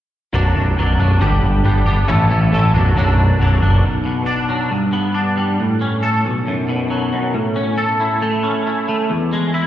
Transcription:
0.33 picked electric bass B0, clean electric guitar B1 F#2 B2 F#3 D4
0.55 picked electric bass B0, clean electric guitar B2 F#3 D4
0.77 picked electric bass B0, clean electric guitar F#2 B2 F#3 D4
0.99 picked electric bass B0, clean electric guitar B2 F#3 D4
1.20 picked electric bass G1, clean electric guitar G2 D3 G3 B3 D4 G4
1.43 picked electric bass G1
1.64 picked electric bass G1, clean electric guitar G3 B3 D4 G4
1.85 picked electric bass G1, clean electric guitar G3 B3 D4 G4
2.08 picked electric bass A1, clean electric guitar A2 E3 A3 C#4 E4 A4
2.29 picked electric bass A1, clean electric guitar A3 C#4 E4 A4
2.52 picked electric bass A1, clean electric guitar A3 C#4 E4 A4
2.74 picked electric bass B0, clean electric guitar B1 F#2 B2 F#3 D4
2.96 picked electric bass B0, clean electric guitar B1 F#2 B2 F#3 D4
3.40 picked electric bass B0, clean electric guitar F#2 B2 F#3 D4
3.62 picked electric bass F#1, clean electric guitar B2 F#3 D4
3.83 clean electric guitar B1
4.05 clean electric guitar B2
4.26 clean electric guitar D4
4.49 clean electric guitar F#3
4.71 clean electric guitar G2
4.93 clean electric guitar B3
5.14 clean electric guitar D4
5.37 clean electric guitar G3
5.60 clean electric guitar A2
5.81 clean electric guitar C#4
6.03 clean electric guitar A4
6.26 clean electric guitar B1
6.47 clean electric guitar F#2
6.69 clean electric guitar B2
6.90 clean electric guitar F#3
7.13 clean electric guitar F#2
7.34 clean electric guitar A2
7.56 clean electric guitar C#4
7.78 clean electric guitar A4
8.00 clean electric guitar E4
8.22 clean electric guitar A3
8.43 clean electric guitar C#4
8.67 clean electric guitar E4
8.88 clean electric guitar A3
9.10 clean electric guitar E2
9.33 clean electric guitar G#3
9.54 clean electric guitar E4

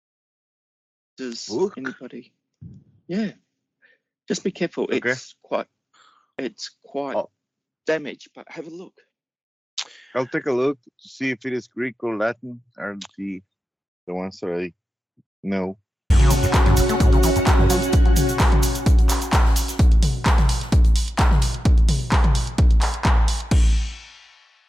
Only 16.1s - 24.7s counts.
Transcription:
Already playing: string machine C#4 F#4 F#5
16.19 acid bass C#3, closed hi-hat
16.30 acid bass B2, closed hi-hat, open hi-hat, mid tom, cabasa
16.43 acid bass F#2, cabasa
16.54 kick, snare, clap, closed hi-hat, cabasa
16.66 acid bass G2, snare, closed hi-hat, mid tom
16.77 acid bass F#1, closed hi-hat, open hi-hat, cabasa
16.89 acid bass A3, snare, closed hi-hat, cabasa
17.00 acid bass A2, kick, closed hi-hat, cabasa
17.13 acid bass C#3, closed hi-hat
17.23 acid bass E3, closed hi-hat, open hi-hat, cabasa
17.36 acid bass F#2, closed hi-hat, cabasa
17.46 acid bass F#2, kick, snare, clap, closed hi-hat, cabasa
17.59 acid bass G2, snare, mid tom
17.70 acid bass F#3, closed hi-hat, open hi-hat, cabasa
17.82 closed hi-hat, cabasa
17.93 kick, closed hi-hat, cabasa
18.06 closed hi-hat
18.16 closed hi-hat, open hi-hat, mid tom, cabasa
18.29 closed hi-hat, cabasa
18.39 kick, snare, clap, closed hi-hat, open hi-hat, cabasa
18.52 closed hi-hat, mid tom
18.63 closed hi-hat, open hi-hat, cabasa
18.75 closed hi-hat, cabasa
18.86 kick, closed hi-hat, cabasa
18.99 closed hi-hat
19.09 clap, closed hi-hat, open hi-hat, cabasa
19.22 closed hi-hat, cabasa
19.32 kick, snare, clap, closed hi-hat, open hi-hat, cabasa
19.45 snare
19.56 closed hi-hat, open hi-hat, cabasa
19.68 snare, closed hi-hat, cabasa
19.79 kick, closed hi-hat
19.92 closed hi-hat
20.02 closed hi-hat, open hi-hat, mid tom
20.26 kick, snare, clap, closed hi-hat
20.38 snare, closed hi-hat, mid tom
20.49 closed hi-hat, open hi-hat
20.61 snare, closed hi-hat
20.72 kick, closed hi-hat
20.85 closed hi-hat
20.96 closed hi-hat, open hi-hat
21.08 closed hi-hat
21.18 kick, snare, clap, closed hi-hat
21.31 snare, mid tom
21.41 closed hi-hat, open hi-hat
21.54 closed hi-hat
21.65 kick, closed hi-hat
21.78 closed hi-hat
21.89 open hi-hat, mid tom
22.12 kick, clap, open hi-hat
22.24 closed hi-hat, mid tom
22.35 open hi-hat
22.47 closed hi-hat
22.58 kick, closed hi-hat
22.71 closed hi-hat
22.82 clap, open hi-hat
22.94 closed hi-hat
23.05 kick, clap, closed hi-hat
23.28 open hi-hat
23.40 closed hi-hat
23.51 kick, crash

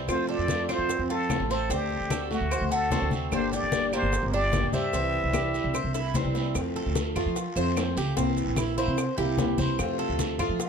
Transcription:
0.07 upright bass F2, steel-string acoustic guitar C3 F3 A3 C4 F4, cuban tres F4, muted trumpet C5, high bongo, high conga, long guiro, claves, maracas
0.28 nylon-string guitar F4, cuban tres A4, muted trumpet D5, high conga
0.38 upright bass F2
0.48 steel-string acoustic guitar C3 F3 A3 C4 F4, high bongo, high conga, short guiro, maracas
0.68 steel-string acoustic guitar A3 C4 F4, cuban tres C4, muted trumpet C5, high conga, short guiro, claves, maracas
0.78 upright bass F2
0.88 muted steel-string acoustic guitar stroke, high bongo, high conga, long guiro, maracas
0.99 upright bass F2
1.10 nylon-string guitar C4, cuban tres F4, muted trumpet A4, high conga
1.29 steel-string acoustic guitar C3 F3 A3 C4 F4, high bongo, low bongo, high conga, short guiro, claves, maracas
1.40 upright bass A1
1.50 steel-string acoustic guitar A3 C4 F4, muted trumpet A4, cuban tres C5, short guiro, maracas
1.70 upright bass D2, steel-string acoustic guitar D3 A3 C4, cuban tres C4, muted trumpet G4, high bongo, high conga, long guiro, maracas
1.90 high bongo, high conga
2.00 upright bass D2
2.10 steel-string acoustic guitar D3 A3 C4 F#4, cuban tres A4, high bongo, high conga, short guiro, claves, maracas
2.31 steel-string acoustic guitar A3 C4 F#4, muted trumpet F#4, high bongo, high conga, short guiro, maracas
2.41 upright bass D2
2.51 cuban tres C5, muted steel-string acoustic guitar stroke, high bongo, high conga, long guiro, claves, maracas
2.61 upright bass D2
2.71 nylon-string guitar C4, cuban tres F#4, muted trumpet A4, high bongo, high conga, maracas
2.91 steel-string acoustic guitar D3 A3 C4 F#4, cuban tres C4, high bongo, low bongo, high conga, short guiro, maracas
3.02 upright bass D2
3.11 steel-string acoustic guitar A3 C4 F#4, high conga, short guiro, maracas
3.31 upright bass G1, steel-string acoustic guitar D3 G3 A#3 D4 G4, cuban tres D4, muted trumpet C5, high bongo, high conga, long guiro, claves, maracas
3.52 cuban tres G4, nylon-string guitar G4, muted trumpet D5, high conga, maracas
3.62 upright bass G1
3.72 steel-string acoustic guitar D3 G3 A#3 D4 G4, high bongo, high conga, short guiro, maracas
3.92 steel-string acoustic guitar A#3 D4 G4, cuban tres A#3, muted trumpet C5, high conga, short guiro, claves, maracas
4.03 upright bass G1
4.12 muted steel-string acoustic guitar stroke, high bongo, high conga, long guiro, maracas
4.23 upright bass G1
4.32 cuban tres D4, nylon-string guitar G4, muted trumpet D5, high conga
4.52 steel-string acoustic guitar D3 G3 A#3 D4 G4, high bongo, low bongo, high conga, short guiro, claves, maracas
4.63 upright bass G2
4.73 steel-string acoustic guitar A#3 D4 G4, cuban tres C5, muted trumpet E5, high conga, short guiro, maracas
4.93 upright bass C2, steel-string acoustic guitar C3 E3 G3 C4 E4, cuban tres C4, high bongo, high conga, long guiro, maracas
5.14 high bongo, high conga
5.23 upright bass C2
5.33 steel-string acoustic guitar C3 E3 G3 C4 E4, cuban tres G4, high bongo, high conga, short guiro, claves, maracas
5.54 steel-string acoustic guitar G3 C4 E4, high bongo, high conga, short guiro, maracas
5.64 upright bass C2
5.73 cuban tres C5, muted steel-string acoustic guitar stroke, high bongo, high conga, long guiro, claves, maracas
5.84 upright bass C2
5.94 cuban tres E4, high bongo, high conga, maracas
6.14 steel-string acoustic guitar C3 E3 G3 C4 E4, cuban tres C4, low bongo, high conga, short guiro, maracas
6.25 upright bass C2
6.34 steel-string acoustic guitar G3 C4 E4, low bongo, short guiro, maracas
6.55 upright bass F2, steel-string acoustic guitar C3 F3 A3 C4 F4, high bongo, high conga, long guiro, claves, maracas
6.75 cuban tres A4, high bongo, high conga
6.86 upright bass D2
6.95 high bongo, high conga, short guiro, maracas
7.16 steel-string acoustic guitar F3 A3 C4 F4, cuban tres F4, low conga, short guiro, claves, maracas
7.26 upright bass F3
7.36 muted steel-string acoustic guitar stroke, high bongo, high conga, long guiro, maracas
7.56 upright bass F2, steel-string acoustic guitar F3 A3 C4 F4, cuban tres C5, high bongo, high conga, maracas
7.76 steel-string acoustic guitar F3 A3 C4 F4, high bongo, low bongo, high conga, short guiro, claves, maracas
7.97 upright bass C#2, cuban tres G4, high bongo, short guiro, maracas
8.16 upright bass C2, steel-string acoustic guitar C3 E3 A#3 C4 E4, cuban tres C4, high bongo, high conga, long guiro, maracas
8.36 high conga, maracas
8.47 upright bass A#1
8.56 cuban tres E4, high bongo, high conga, short guiro, claves, maracas
8.77 steel-string acoustic guitar E3 A#3 C4 E4, cuban tres C5, high bongo, high conga, short guiro, maracas
8.88 upright bass C3
8.97 muted steel-string acoustic guitar stroke, high bongo, high conga, long guiro, claves, maracas
9.17 upright bass C2, steel-string acoustic guitar E3 A#3 C4 E4, cuban tres G4, high bongo, high conga
9.38 steel-string acoustic guitar E3 A#3 C4 E4, high bongo, low bongo, high conga, short guiro, maracas
9.58 upright bass C2, cuban tres C5, high bongo, high conga, short guiro, maracas
9.79 upright bass F2, steel-string acoustic guitar C3 F3 A3 C4 F4, high bongo, high conga, long guiro, claves, maracas
9.99 cuban tres A4, high bongo, high conga
10.09 upright bass D2
10.19 high bongo, high conga, short guiro, maracas
10.39 steel-string acoustic guitar F3 A3 C4 F4, cuban tres F4, low conga, short guiro, claves, maracas
10.49 upright bass F3
10.59 muted steel-string acoustic guitar stroke, high bongo, high conga, long guiro, maracas

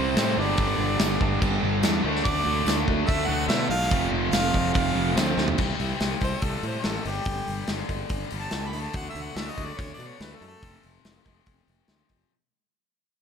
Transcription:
Already playing: fingered electric bass C2, overdriven electric guitar C3 G3 C4 E4, distorted electric guitar C3 G3 C4, harmonica C5
0.16 fingered electric bass A2, overdriven electric guitar C3 G3 C4 E4, snare, tambourine, crash
0.36 fingered electric bass G1, distorted electric guitar G2 D3 G3, overdriven electric guitar G2 D3 G3 B3 D4
0.40 harmonica D5
0.57 fingered electric bass G1, overdriven electric guitar G2 D3 G3 B3 D4, kick, crash
0.78 fingered electric bass G1, overdriven electric guitar G2 D3 G3 B3 D4
0.99 fingered electric bass G1, overdriven electric guitar G2 D3 G3 B3 D4, snare, tambourine, crash
1.20 fingered electric bass G1, overdriven electric guitar G2 D3 G3 B3 D4, kick
1.41 fingered electric bass G1, overdriven electric guitar G2 D3 G3 B3 D4, kick, crash
1.62 fingered electric bass G1, overdriven electric guitar G2 D3 G3 B3 D4
1.83 fingered electric bass E2, overdriven electric guitar G2 D3 G3 B3 D4, snare, tambourine, crash
2.03 fingered electric bass D2, distorted electric guitar D3 A3 D4, overdriven electric guitar D3 F#3 A3 D4
2.16 snare
2.25 fingered electric bass D2, overdriven electric guitar D3 F#3 A3 D4, harmonica D5, kick, crash
2.46 fingered electric bass D2, overdriven electric guitar D3 F#3 A3 D4
2.66 fingered electric bass D2, overdriven electric guitar D3 F#3 A3 D4, snare, tambourine, crash
2.87 fingered electric bass D2, overdriven electric guitar D3 F#3 A3 D4, kick
3.07 fingered electric bass D2, overdriven electric guitar D3 F#3 A3 D4, harmonica E5, kick, crash
3.27 fingered electric bass D2, overdriven electric guitar D3 F#3 A3 D4, harmonica F#5
3.48 fingered electric bass B2, overdriven electric guitar D3 F#3 A3 D4, harmonica E5, snare, tambourine, crash
3.69 fingered electric bass B1, overdriven electric guitar D3 F#3 A3 D4, harmonica F5
3.82 snare
3.90 fingered electric bass F1, overdriven electric guitar F2 C3 F3 A3 C4, distorted electric guitar F2 C3 F3, kick, crash
4.12 fingered electric bass F1, overdriven electric guitar F2 C3 F3 A3 C4
4.31 fingered electric bass F1, overdriven electric guitar F2 C3 F3 A3 C4, harmonica F5, snare, tambourine, crash
4.52 fingered electric bass F1, overdriven electric guitar F2 C3 F3 A3 C4, kick
4.73 fingered electric bass F1, overdriven electric guitar F2 C3 F3 A3 C4, harmonica F5, kick, crash
4.95 fingered electric bass F1, overdriven electric guitar F2 C3 F3 A3 C4
5.16 fingered electric bass D2, overdriven electric guitar F2 C3 F3 A3 C4, harmonica C5, snare, tambourine, crash
5.36 fingered electric bass D2, overdriven electric guitar F2 C3 F3 A3 C4, snare
5.48 floor tom
5.58 fingered electric bass C2, distorted electric guitar C3 G3 C4, kick, crash
5.80 fingered electric bass C2, open hi-hat
6.01 fingered electric bass C2, snare, open hi-hat
6.20 fingered electric bass C2, distorted electric guitar C3 G3 C4, harmonica C5, kick, open hi-hat
6.42 fingered electric bass C2, harmonica A4, kick, open hi-hat
6.63 fingered electric bass A2, harmonica C5, open hi-hat
6.83 fingered electric bass A1, distorted electric guitar C3 G3 C4, harmonica A4, snare, open hi-hat
7.04 fingered electric bass G1, distorted electric guitar G2 D3 G3, harmonica G4, open hi-hat
7.25 fingered electric bass G1, kick, open hi-hat
7.48 fingered electric bass G1, open hi-hat
7.68 fingered electric bass G1, distorted electric guitar G2 D3 G3, snare, open hi-hat
7.89 fingered electric bass G1, kick, open hi-hat
8.10 fingered electric bass G1, kick, open hi-hat
8.30 fingered electric bass G1, distorted electric guitar G2 D3 G3, open hi-hat
8.40 harmonica A5
8.51 fingered electric bass C#2, snare, open hi-hat
8.68 harmonica B5
8.73 fingered electric bass D2, distorted electric guitar D3 A3 D4, open hi-hat
8.82 harmonica A5
8.94 fingered electric bass D2, harmonica F#5, kick, open hi-hat
9.10 harmonica E5
9.15 fingered electric bass D2, open hi-hat
9.23 harmonica F#5
9.35 fingered electric bass D2, distorted electric guitar D3 A3 D4, harmonica E5, snare, open hi-hat
9.50 harmonica D#5
9.58 fingered electric bass D2, kick, open hi-hat
9.65 harmonica D5
9.78 fingered electric bass D2, harmonica C#5, kick, open hi-hat
9.94 harmonica D5
9.98 fingered electric bass B2, distorted electric guitar A3 D4, open hi-hat
10.02 distorted electric guitar D3
10.07 harmonica C#5
10.20 fingered electric bass D2, harmonica B4, snare, open hi-hat
10.36 harmonica A4
10.41 fingered electric bass F#2, open hi-hat
10.48 harmonica A4
10.61 fingered electric bass F1, distorted electric guitar F2 C3 F3, kick, open hi-hat
10.83 fingered electric bass F1, open hi-hat
11.05 fingered electric bass F1, snare, open hi-hat
11.24 fingered electric bass F1, distorted electric guitar F2 C3 F3, kick, open hi-hat
11.46 fingered electric bass F1, kick, open hi-hat
11.68 fingered electric bass F1, open hi-hat
11.87 fingered electric bass D2, distorted electric guitar F2 C3 F3, snare, open hi-hat
12.09 fingered electric bass F1, kick, open hi-hat

